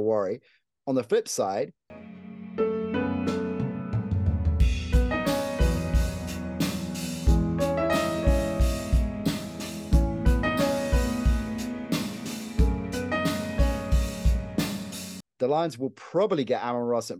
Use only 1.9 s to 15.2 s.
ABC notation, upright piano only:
X:1
M:4/4
L:1/16
Q:"Swing 16ths" 1/4=90
K:E
V:1 name="Upright piano"
z4 [A,A]2 [B,B]2 [A,A]6 z2 | z2 [B,B] [Dd] [Cc]2 [B,B]8 z2 | z2 [Cc] [Ee] [Dd]2 [Cc]8 z2 | z2 [B,B] [Dd] [Cc]2 [B,B]8 z2 |
z2 [B,B] [Dd]3 [Cc]8 z2 |]
V:2 name="Upright piano" clef=bass
z6 [F,,C,A,]6 z4 | z6 [E,,B,,F,]2 z8 | [E,,E,G,]2 z12 z2 | [A,,E,C]2 z12 z2 |
[F,,C,A,]2 z12 z2 |]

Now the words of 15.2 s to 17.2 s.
the Lions will probably get Amon-Ra St.